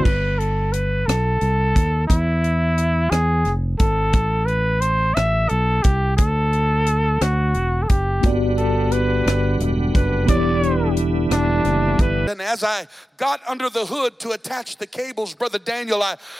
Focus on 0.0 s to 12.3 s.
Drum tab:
CC |x-----|------|------|------|
HH |-xxxxx|xxxxxx|xxxxxx|xxxxxx|
SD |---r--|---rr-|---r--|---r--|
BD |o----o|o----o|o----o|o----o|

CC |------|------|
HH |xxxxxx|xxxxxx|
SD |---r--|---rr-|
BD |o----o|o----o|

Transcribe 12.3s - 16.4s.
And as I got under the hood to attach the cables, Brother Daniel, I,